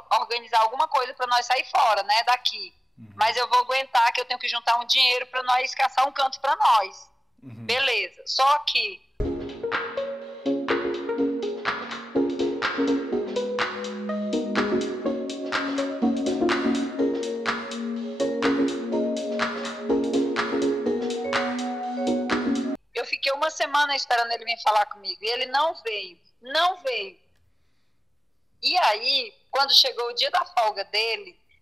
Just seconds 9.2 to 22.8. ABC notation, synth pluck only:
X:1
M:4/4
L:1/16
Q:"Swing 16ths" 1/4=124
K:Bbphr
V:1 name="Synth pluck"
A3 B3 d6 B3 B- | B2 A12 z2 | z2 c6 e8 | d6 d8 z2 |
z16 | z16 | z16 |]